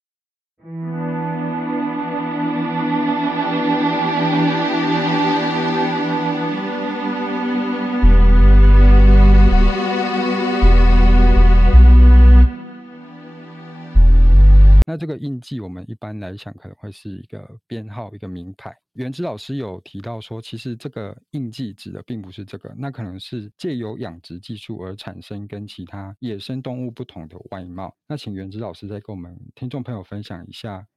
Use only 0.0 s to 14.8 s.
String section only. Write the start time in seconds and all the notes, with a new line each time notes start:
0.61 E3
0.86 B3
0.97 D4
3.28 G4
6.54 G3
8.71 F#4
12.47 E3
12.88 D4 G4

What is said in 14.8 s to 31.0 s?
那这个印记，我们一般来讲可能会是一个编号、一个名牌。原子老师有提到说，其实这个印记指的并不是这个，那可能是借由养殖技术而产生跟其他野生动物不同的外貌。那请原子老师再跟我们听众朋友分享一下。